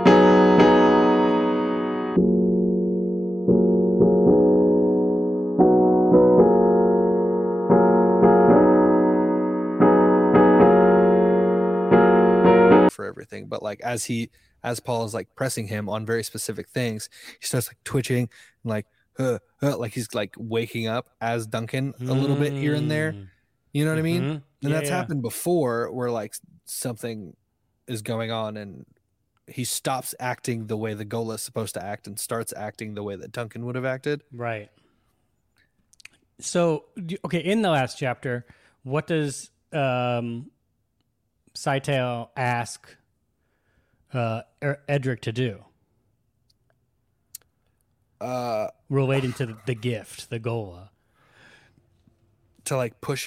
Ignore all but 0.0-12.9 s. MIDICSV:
0, 0, Header, 1, 2, 480
1, 0, Start_track
1, 0, Key_signature, 6, "major"
1, 0, Tempo, 527241
1, 58, Time_signature, 4, 2, 24, 8
1, 11734, End_track
2, 0, Start_track
2, 0, Title_t, "Grand piano"
2, 0, Program_c, 0, 0
2, 0, Control_c, 0, 64, 127
2, 50, Note_on_c, 0, 54, 97
2, 54, Note_on_c, 0, 59, 83
2, 59, Note_on_c, 0, 63, 77
2, 62, Note_on_c, 0, 68, 103
2, 71, Control_c, 0, 64, 0
2, 229, Control_c, 0, 64, 127
2, 353, Note_off_c, 0, 54, 0
2, 356, Note_off_c, 0, 59, 0
2, 358, Note_off_c, 0, 63, 0
2, 359, Note_off_c, 0, 68, 0
2, 529, Note_on_c, 0, 54, 76
2, 534, Note_on_c, 0, 59, 79
2, 540, Note_on_c, 0, 63, 83
2, 543, Note_on_c, 0, 68, 94
2, 1132, Note_off_c, 0, 54, 0
2, 1134, Note_off_c, 0, 59, 0
2, 1137, Note_off_c, 0, 63, 0
2, 1138, Note_off_c, 0, 68, 0
2, 1971, Note_on_c, 0, 54, 83
2, 1975, Note_on_c, 0, 58, 70
2, 1979, Note_on_c, 0, 65, 67
2, 1983, Note_on_c, 0, 68, 85
2, 1985, Control_c, 0, 64, 0
2, 2158, Control_c, 0, 64, 127
2, 2572, Note_off_c, 0, 54, 0
2, 2574, Note_off_c, 0, 58, 0
2, 2576, Note_off_c, 0, 65, 0
2, 2578, Note_off_c, 0, 68, 0
2, 3166, Note_on_c, 0, 54, 69
2, 3169, Note_on_c, 0, 58, 66
2, 3175, Note_on_c, 0, 65, 61
2, 3177, Note_on_c, 0, 68, 73
2, 3469, Note_off_c, 0, 54, 0
2, 3471, Note_off_c, 0, 58, 0
2, 3474, Note_off_c, 0, 65, 0
2, 3475, Note_off_c, 0, 68, 0
2, 3642, Note_on_c, 0, 54, 78
2, 3647, Note_on_c, 0, 58, 61
2, 3651, Note_on_c, 0, 65, 72
2, 3654, Note_on_c, 0, 68, 84
2, 3805, Note_off_c, 0, 54, 0
2, 3807, Note_off_c, 0, 58, 0
2, 3809, Note_off_c, 0, 65, 0
2, 3811, Note_off_c, 0, 68, 0
2, 3881, Note_on_c, 0, 54, 77
2, 3885, Note_on_c, 0, 59, 76
2, 3892, Note_on_c, 0, 63, 64
2, 3895, Note_on_c, 0, 68, 91
2, 3902, Control_c, 0, 64, 0
2, 4053, Control_c, 0, 64, 127
2, 4487, Note_off_c, 0, 54, 0
2, 4489, Note_off_c, 0, 59, 0
2, 4493, Note_off_c, 0, 63, 0
2, 4494, Note_off_c, 0, 68, 0
2, 5085, Note_on_c, 0, 54, 67
2, 5088, Note_on_c, 0, 59, 66
2, 5092, Note_on_c, 0, 63, 63
2, 5099, Note_on_c, 0, 66, 87
2, 5389, Note_off_c, 0, 54, 0
2, 5391, Note_off_c, 0, 59, 0
2, 5393, Note_off_c, 0, 63, 0
2, 5396, Note_off_c, 0, 66, 0
2, 5569, Note_on_c, 0, 54, 76
2, 5572, Note_on_c, 0, 59, 68
2, 5579, Note_on_c, 0, 63, 67
2, 5583, Note_on_c, 0, 71, 86
2, 5729, Note_off_c, 0, 54, 0
2, 5731, Note_off_c, 0, 59, 0
2, 5734, Note_off_c, 0, 63, 0
2, 5736, Note_off_c, 0, 71, 0
2, 5808, Note_on_c, 0, 54, 86
2, 5813, Note_on_c, 0, 58, 81
2, 5818, Note_on_c, 0, 65, 73
2, 5822, Note_on_c, 0, 68, 97
2, 5824, Control_c, 0, 64, 0
2, 6005, Control_c, 0, 64, 127
2, 6411, Note_off_c, 0, 54, 0
2, 6414, Note_off_c, 0, 58, 0
2, 6417, Note_off_c, 0, 65, 0
2, 6418, Note_off_c, 0, 68, 0
2, 7006, Note_on_c, 0, 54, 78
2, 7011, Note_on_c, 0, 58, 69
2, 7019, Note_on_c, 0, 65, 68
2, 7019, Note_on_c, 0, 68, 75
2, 7310, Note_off_c, 0, 54, 0
2, 7313, Note_off_c, 0, 58, 0
2, 7317, Note_off_c, 0, 65, 0
2, 7317, Note_off_c, 0, 68, 0
2, 7484, Note_on_c, 0, 54, 74
2, 7489, Note_on_c, 0, 58, 71
2, 7492, Note_on_c, 0, 65, 72
2, 7497, Note_on_c, 0, 68, 94
2, 7647, Note_off_c, 0, 54, 0
2, 7650, Note_off_c, 0, 58, 0
2, 7651, Note_off_c, 0, 65, 0
2, 7654, Note_off_c, 0, 68, 0
2, 7723, Note_on_c, 0, 54, 80
2, 7729, Note_on_c, 0, 59, 73
2, 7733, Note_on_c, 0, 62, 61
2, 7737, Note_on_c, 0, 68, 81
2, 7745, Control_c, 0, 64, 0
2, 7789, Note_on_c, 0, 63, 75
2, 7798, Note_off_c, 0, 62, 0
2, 7905, Control_c, 0, 64, 127
2, 8330, Note_off_c, 0, 54, 0
2, 8333, Note_off_c, 0, 59, 0
2, 8337, Note_off_c, 0, 68, 0
2, 8362, Note_off_c, 0, 63, 0
2, 8922, Note_on_c, 0, 54, 68
2, 8928, Note_on_c, 0, 59, 67
2, 8933, Note_on_c, 0, 63, 66
2, 8936, Note_on_c, 0, 68, 77
2, 9229, Note_off_c, 0, 54, 0
2, 9232, Note_off_c, 0, 59, 0
2, 9234, Note_off_c, 0, 63, 0
2, 9236, Note_off_c, 0, 68, 0
2, 9409, Note_on_c, 0, 54, 70
2, 9415, Note_on_c, 0, 59, 72
2, 9418, Note_on_c, 0, 63, 66
2, 9422, Note_on_c, 0, 68, 91
2, 9570, Note_off_c, 0, 54, 0
2, 9573, Note_off_c, 0, 59, 0
2, 9575, Note_off_c, 0, 63, 0
2, 9576, Note_off_c, 0, 68, 0
2, 9645, Note_on_c, 0, 54, 81
2, 9649, Note_on_c, 0, 58, 75
2, 9655, Note_on_c, 0, 65, 74
2, 9659, Note_on_c, 0, 68, 89
2, 9667, Control_c, 0, 64, 0
2, 9801, Control_c, 0, 64, 127
2, 10251, Note_off_c, 0, 54, 0
2, 10253, Note_off_c, 0, 58, 0
2, 10256, Note_off_c, 0, 65, 0
2, 10258, Note_off_c, 0, 68, 0
2, 10845, Note_on_c, 0, 54, 79
2, 10850, Note_on_c, 0, 58, 70
2, 10853, Note_on_c, 0, 65, 67
2, 10858, Note_on_c, 0, 68, 80
2, 11150, Note_off_c, 0, 54, 0
2, 11153, Note_off_c, 0, 58, 0
2, 11155, Note_off_c, 0, 65, 0
2, 11157, Note_off_c, 0, 68, 0
2, 11329, Note_on_c, 0, 54, 84
2, 11333, Note_on_c, 0, 58, 65
2, 11338, Note_on_c, 0, 65, 70
2, 11343, Note_on_c, 0, 70, 89
2, 11490, Note_off_c, 0, 54, 0
2, 11492, Note_off_c, 0, 58, 0
2, 11495, Note_off_c, 0, 65, 0
2, 11497, Note_off_c, 0, 70, 0
2, 11565, Note_on_c, 0, 54, 83
2, 11571, Note_on_c, 0, 59, 73
2, 11576, Note_on_c, 0, 63, 79
2, 11580, Note_on_c, 0, 68, 89
2, 11588, Control_c, 0, 64, 0
2, 11734, Note_off_c, 0, 54, 0
2, 11734, Note_off_c, 0, 59, 0
2, 11734, Note_off_c, 0, 63, 0
2, 11734, Note_off_c, 0, 68, 0
2, 11734, End_track
0, 0, End_of_file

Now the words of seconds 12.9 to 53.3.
for everything. But like as he as Paul is like pressing him on very specific things, he starts like twitching and like uh, uh, like he's like waking up as Duncan a little bit here and there. Mm. You know what I mean? Mhm. And Yeah, that's yeah. happened before where like something is going on and he stops acting the way the Ghola is supposed to act and starts acting the way that Duncan would have acted. Right. So, okay, in the last chapter, what does um, Scytale ask uh, Er- Edric to do Uh relating to the, the gift, the Ghola? to like push